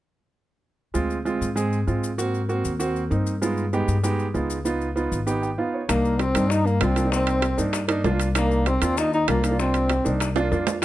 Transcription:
0.94 D2 G#3 C4 F4, maracas
1.10 maracas
1.25 G#3 C4 F4, maracas
1.41 G#2, maracas
1.56 G#3 C4 G#4, maracas
1.73 maracas
1.87 G#2 G#3 C4 F4, maracas
2.04 maracas
2.18 A#3 C4 F#4, maracas
2.34 maracas
2.49 A#3 C4 F#4, maracas
2.65 D#2, maracas
2.79 A#3 C4 F#4, maracas
2.96 maracas
3.10 G2 A#3 C4 D#4, maracas
3.27 maracas
3.42 G#3 B3 D#4 F4, maracas
3.57 maracas
3.73 G#3 B3 D#4 G4, maracas
3.88 G2, maracas
4.03 G#3 B3 D#4 G4, maracas
4.19 maracas
4.34 C#2 G#3 B3 D#4 F4, maracas
4.50 maracas
4.65 B3 D#4 F4, maracas
4.81 maracas
4.96 B3 D#4 F4, maracas
5.12 G#1, maracas
5.26 B3 D#4 G4, maracas
5.43 G5, maracas
5.58 B3 D#4 F4 F5
5.74 C#5
5.89 C2 A#3 D4 D#4, high bongo, high timbale, maracas
6.05 high bongo, maracas
6.19 C4, high bongo, high timbale, low timbale, maracas
6.35 G2 A#3 D4 D#4, high bongo, high timbale, maracas
6.50 D#4, high bongo, maracas
6.65 A#3, high bongo, maracas
6.81 C2 A#3 C4 D4 F4, high bongo, low bongo, high timbale, low timbale, maracas
6.96 A#3 D4 F4, high timbale, maracas
7.04 A#3 D4 D#4
7.12 C4, high bongo, maracas
7.27 high bongo, high timbale, maracas
7.42 high bongo, high timbale, low timbale, maracas
7.57 G2 A#3 D4 D#4, high bongo, maracas
7.73 high bongo, high timbale, maracas
7.88 A#3 D4 D#4, high bongo, high timbale, maracas
8.04 C2 A#3 D4 F4, high bongo, low bongo, low timbale, maracas
8.20 high timbale, maracas
8.35 A#3 D4 D#4, high bongo, high timbale, maracas
8.51 high bongo, maracas
8.66 C4, high bongo, high timbale, low timbale, maracas
8.81 D#2 A#3 D4 F4, high timbale, maracas
8.97 D#4, high bongo, maracas
9.13 D#4, high bongo, maracas
9.28 C2 A#3 D4 F4, high bongo, low bongo, high timbale, low timbale, maracas
9.43 A#3 D4 D#4, high timbale, maracas
9.51 A#3 D4 F4
9.59 C4, high bongo, maracas
9.74 high bongo, high timbale, maracas
9.89 high bongo, high timbale, low timbale, maracas
10.05 C2 A#3 D4 D#4, high bongo, maracas
10.20 high bongo, high timbale, maracas
10.36 A#3 D4 F4, high bongo, high timbale, maracas
10.51 F2 A#3 D4 F4, high bongo, low bongo, maracas
10.67 low timbale, maracas

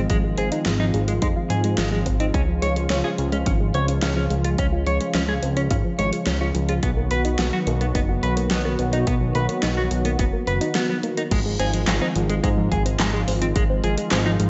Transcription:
Already playing: D#3 F3 G#3 C4 F4
0.10 G#1 F3 G#3, kick, closed hi-hat
0.24 G#3
0.38 G#1 C4 G#4, closed hi-hat
0.52 D#4, closed hi-hat
0.66 G#1 G#3 F4, snare, closed hi-hat
0.80 F3 D#4
0.94 G#1 G#3, closed hi-hat
1.08 G#3, closed hi-hat
1.22 F2 G#3 D#4, kick, closed hi-hat
1.36 F4
1.50 G#2 F3 G#4, closed hi-hat
1.64 G#3, closed hi-hat
1.78 G#1 F3 G#3, snare, closed hi-hat
1.92 G#3
2.06 G#1 C4, kick, closed hi-hat
2.20 C4 D#4, closed hi-hat
2.34 C#2 C#3 C#4 F4, kick, closed hi-hat
2.48 F3
2.62 C#2 G#3 C#5, closed hi-hat
2.76 G#3, closed hi-hat
2.90 C#2 C#4, snare, closed hi-hat
3.04 F4 G#4
3.18 C#2 F3, closed hi-hat
3.32 G#3 C#4, closed hi-hat
3.46 G#1 F3 C#4, kick, closed hi-hat
3.60 G#3
3.74 C#2 C4 C#5, closed hi-hat
3.88 C#4, closed hi-hat
4.02 C#2 C#4 F4, snare, closed hi-hat
4.16 F3 C#4
4.30 C#2 G#3, closed hi-hat
4.44 G#3 F4, closed hi-hat
4.58 C#2 C#4, kick, closed hi-hat
4.72 F4
4.86 C#2 F3 C#5, closed hi-hat
5.00 G#3, closed hi-hat
5.14 C#2 F3 C#4, snare, closed hi-hat
5.29 G#3 G#4
5.43 C#2 C4, closed hi-hat
5.57 C#4, closed hi-hat
5.71 G#1 C#4 F4, kick, closed hi-hat
5.85 F3
5.99 G#1 G#3 C#5, closed hi-hat
6.13 G#3, closed hi-hat
6.27 C#2 C#4, snare, closed hi-hat
6.41 C#4 F4
6.55 C#2 F3, closed hi-hat
6.69 G#3 F4, closed hi-hat
6.83 B1 D#3 F#3 B3 F#4, kick, closed hi-hat
6.97 A#3
7.11 B1 B3 B4, closed hi-hat
7.25 D#4, closed hi-hat
7.39 B1 B3 F#4, snare, closed hi-hat
7.53 F#3 F#4
7.67 B1 A#3, closed hi-hat
7.81 A#3 B3, closed hi-hat
7.95 F#1 B3 D#4, kick, closed hi-hat
8.09 F#4
8.23 B1 F#3 B4, closed hi-hat
8.37 A#3, closed hi-hat
8.51 B1 F#3 B3, snare, closed hi-hat
8.65 A#3 B3
8.79 B1 B3, closed hi-hat
8.93 D#4, closed hi-hat
9.07 B1 B3 F#4, kick, closed hi-hat
9.21 F#3
9.35 B1 A#3 B4, closed hi-hat
9.49 A#3, closed hi-hat
9.63 B1 B3 D#4, snare, closed hi-hat
9.77 F#4
9.91 B1 F#3, closed hi-hat
10.05 A#3 B3, closed hi-hat
10.19 F#1 F#3 B3, kick, closed hi-hat
10.33 A#3
10.47 F#1 B3 B4, closed hi-hat
10.61 D#4, closed hi-hat
10.75 B3 F#4, snare, closed hi-hat
10.89 F#3 B3
11.03 A#3, closed hi-hat
11.17 A#3 D#4, closed hi-hat
11.31 G#1 D#3 F3 G#3 F4, kick, closed hi-hat, crash
11.46 G#3
11.59 G#1 C4 G#4, closed hi-hat
11.74 F3, closed hi-hat
11.87 G#1 G#3, snare, clap, closed hi-hat
12.01 C4 D#4
12.15 G#1 F3, closed hi-hat
12.29 G#3, closed hi-hat
12.43 G#2 G#3 C4, kick, closed hi-hat
12.58 F3
12.71 G#1 G#3 G#4, kick, closed hi-hat
12.86 C4, closed hi-hat
12.99 G#1 F3 G#3, snare, clap, closed hi-hat
13.14 G#3
13.28 G#1 C4, open hi-hat
13.42 F3 C4, closed hi-hat
13.56 G#1 G#3, kick, closed hi-hat
13.70 C4
13.84 G#1 F3 G#4, closed hi-hat
13.98 G#3, closed hi-hat
14.12 G#1 G#3 C4, snare, clap, closed hi-hat
14.26 F3 D#4
14.40 G#1 G#3, closed hi-hat

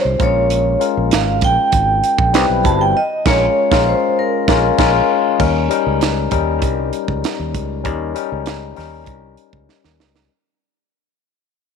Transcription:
Already playing: G3 C#4 D#4 F4 C5 C#5
0.05 C2
0.18 A#1 G#3 C#4 F4 A#4, kick, closed hi-hat
0.23 C#5
0.50 closed hi-hat
0.79 G#3 C#4 F4 A#4, closed hi-hat
0.97 A#1
1.11 G#1 F5, snare, closed hi-hat
1.41 A#1 G5, kick, closed hi-hat
1.72 G#1, kick, closed hi-hat
2.04 closed hi-hat
2.19 A#1, kick
2.33 C2 G3 C4 E4 B4, snare, closed hi-hat
2.50 B1
2.64 G1 G3 C4 E4 F#4 A5 B5, kick, closed hi-hat
2.81 G5
2.97 D#5
3.25 A#1 G#3 C#4 F4 A#4 C#5, kick, snare, crash
3.71 A#1 G#3 C#4 F4 A#4, kick, snare
3.89 C5
4.19 A#4
4.47 A#1 G#3 C#4 F4 A#4, kick, snare
4.78 A#1 G#3 C#4 F4 A#4, kick, snare, crash
5.39 D#2 G3 C#4 D#4 A#4, kick, crash
5.69 G3 C#4 D#4 A#4, closed hi-hat
5.86 C#2
6.01 snare, closed hi-hat
6.31 D#2 G3 C#4 D#4 A#4, kick, closed hi-hat
6.62 C2, kick, closed hi-hat
6.93 closed hi-hat
7.08 C#2, kick
7.24 snare, closed hi-hat
7.39 D#2
7.55 C#2, kick, closed hi-hat
7.84 D#2 G3 C#4 D#4 A#4, kick, closed hi-hat
8.14 G3 C#4 D#4 A#4, closed hi-hat
8.32 C#2
8.46 snare, closed hi-hat
8.76 D#2 G3 C#4 D#4 A#4, snare, open hi-hat
9.06 C2, kick, closed hi-hat
9.37 closed hi-hat
9.53 C#2, kick
9.69 snare
9.84 D#2, snare
10.00 C#2, snare
10.16 snare

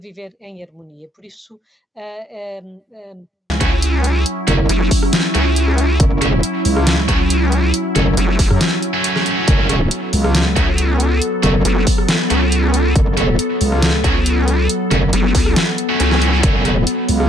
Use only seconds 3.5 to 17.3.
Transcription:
Already playing: F#3 C#4 E4
3.60 C#2 A3 C#4 F#4, kick, closed hi-hat
3.82 closed hi-hat
4.04 closed hi-hat
4.26 closed hi-hat
4.47 F#1 A3 C#4 F#4, cross-stick, closed hi-hat
4.69 F#1, closed hi-hat
4.91 kick, open hi-hat
5.03 cross-stick
5.13 snare, closed hi-hat
5.34 C#2 A3 C#4 F#4, closed hi-hat
5.56 closed hi-hat
5.68 cross-stick
5.78 closed hi-hat
6.00 F#1, kick, closed hi-hat
6.21 A3 C#4 F#4, cross-stick, closed hi-hat
6.43 closed hi-hat
6.65 C#2, open hi-hat
6.77 cross-stick
6.87 snare, closed hi-hat
7.08 C#2 A3 C#4 F#4, kick, closed hi-hat
7.30 closed hi-hat
7.52 closed hi-hat
7.74 closed hi-hat
7.95 F#1 A3 C#4 F#4, cross-stick, closed hi-hat
8.17 F#1, closed hi-hat
8.39 F#1, kick, open hi-hat
8.50 F#2, cross-stick
8.61 snare, closed hi-hat
8.82 closed hi-hat
8.94 A3 C#4 F#4
9.04 closed hi-hat
9.16 cross-stick, snare
9.26 closed hi-hat
9.48 F#1 B3 A4, kick, closed hi-hat
9.69 A3 C#4 F#4, cross-stick, closed hi-hat
9.91 closed hi-hat
10.13 C#2, open hi-hat
10.24 cross-stick
10.35 snare, closed hi-hat
10.56 C#2 A3 C#4 F#4, kick, closed hi-hat
10.78 closed hi-hat
11.00 closed hi-hat
11.22 closed hi-hat
11.43 F#1 A3 C#4 F#4, cross-stick, closed hi-hat
11.65 F#1, closed hi-hat
11.87 kick, open hi-hat
11.98 cross-stick
12.09 snare, closed hi-hat
12.30 C#2 A3 C#4 F#4, closed hi-hat
12.52 closed hi-hat
12.63 cross-stick
12.74 closed hi-hat
12.95 F#1, kick, closed hi-hat
13.17 A3 C#4 F#4, cross-stick, closed hi-hat
13.39 closed hi-hat
13.61 C#2, open hi-hat
13.72 cross-stick
13.82 snare, closed hi-hat
14.04 C#2 A3 C#4 F#4, kick, closed hi-hat
14.26 closed hi-hat
14.48 closed hi-hat
14.69 closed hi-hat
14.91 F#1 A3 C#4 F#4, cross-stick, closed hi-hat
15.13 F#1, closed hi-hat
15.35 C#2, kick, open hi-hat
15.46 cross-stick
15.56 snare, closed hi-hat
15.78 closed hi-hat
15.89 A3 C#4 F#4
16.00 C#2, closed hi-hat
16.11 cross-stick, snare
16.22 closed hi-hat
16.43 F#1 F#4, kick, closed hi-hat
16.65 A3 C#4 F#4, cross-stick, closed hi-hat
16.87 closed hi-hat
17.08 C#2, open hi-hat
17.20 cross-stick

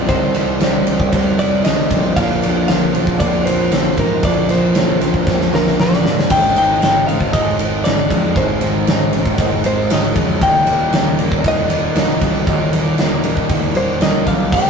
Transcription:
Already playing: G3 C4 D#4 G4 D5
0.08 C2 C3 G3 C4 D#4 G4 C5, kick, ride
0.34 C2 G3 C4 D#4 G4, snare, ride
0.60 C2 C3 G3 C4 D#4 G4, snare, ride
0.86 C2 G3 C4 D#4 G4, ride
1.00 kick
1.12 C2 C3 G3 C4 D#4 G4, kick, ride
1.39 C2 C4 D#4 G4 D5, ride
1.64 C2 C3 G3 C4 D#4 G4 D#5, snare, ride
1.91 A#1 G3 C4, kick, ride
2.16 A#1 A#2 F3 A#3 C4 F4 F5, kick, ride
2.43 A#1 F3 A#3 C4 F4, snare, ride
2.68 A#1 A#2 F3 A#3 C4 F4 F5, snare, ride
2.95 A#1 F3 A#3 C4 F4, ride
3.07 kick
3.20 A#1 A#2 F3 A#3 C4 D5, kick, ride
3.24 F4
3.46 A#1 A#3 C4 F4 C5, ride
3.72 A#1 A#2 F3 A#3 C4 F4, snare, ride
3.98 G#2 F3 A#3 A#4, kick, ride
4.23 A#1 A#2 F3 A#3 C4 F4 D5, kick, ride
4.49 A#1 F3 A#3 C4 F4 C5, snare, ride
4.75 A#1 A#2 F3 A#3 C4 F4, snare, ride
5.01 A#1 F3 A#3 C4 F4, ride
5.14 kick
5.27 A#1 A#2 F3 A#3 C4 F4, kick, snare
5.41 snare
5.53 A#1 A#3 C4 F4 A#4, snare
5.67 snare
5.79 A#1 A#2 F3 A#3 C4 F4 D5, snare
5.93 snare
6.05 G#2 F3 A#3, snare
6.19 snare
6.30 G#1 G#2 D#3 G#3 C4 D#4 G5, kick, ride, crash
6.56 G#1 D#3 G#3 C4 D#4 G5, ride
6.82 G#1 G#2 D#3 G#3 C4 D#4 G5, snare, ride
7.07 G#1 G#3 C4 D#4 F5, ride
7.11 D#3
7.21 kick
7.33 G#1 G#2 D#3 G#3 C4 D#4 D#5, kick, ride
7.59 G#1 G#3 C4 D#4, ride
7.84 G#1 G#2 D#3 G#3 C4 D#4 D5, snare, ride
8.10 F2 D#3 G#3, kick, ride
8.36 G#1 G#2 D#3 G#3 C4 D#4 C5, kick, ride
8.61 G#1 D#3 G#3 C4 D#4, snare, ride
8.87 G#1 G#2 D#3 G#3 C4 D#4, snare, ride
9.13 G#1 D#3 G#3 C4 D#4, ride
9.26 kick
9.38 G#1 G#2 D#3 G#3 C4 D#4, kick, ride
9.64 G#1 G#3 C4 D#4 C5, ride
9.90 G#1 G#2 D#3 G#3 C4 D#4 D#5, snare, ride
10.16 F2 D#3 G#3, kick, ride
10.41 D#1 D#2 A#2 D#3 G3 A#3 D#4 G5, kick, ride
10.67 D#1 A#2 D#3 G3 A#3 D#4, ride
10.93 D#1 D#2 A#2 D#3 G3 A#3 D#4, snare, ride
11.18 D#1 A#2 D#3 G3 A#3 D#4, ride
11.32 kick
11.44 D#1 D#2 A#2 D#3 G3 A#3 D#4 D#5, kick, ride
11.70 D#1 D#3 G3 A#3 D#4, ride
11.96 D#1 D#2 A#2 D#3 G3 A#3 D#4, snare, ride
12.21 C2 A#2 D#3 G3, kick, ride
12.47 D#1 D#2 A#2 D#3 G3 A#3 D#4, kick, ride
12.73 D#1 A#2 D#3 G3 A#3 D#4, snare, ride
12.98 D#1 D#2 A#2 D#3 G3 A#3 D#4, snare, ride
13.23 D#1 A#2 D#3 G3 A#3 D#4, ride
13.37 kick
13.49 D#1 D#2 A#2 D#3 G3 A#3 D#4, kick, ride
13.75 D#1 D#3 G3 A#3 D#4 C5, ride
14.00 D#1 D#2 A#2 D#3 G3 A#3 D#4 D#5, snare, ride
14.26 B1 A#2 D#3 G3 F5, kick, ride
14.52 C2 C3 G3 C4 D#4 G4 G5, kick, crash, tambourine

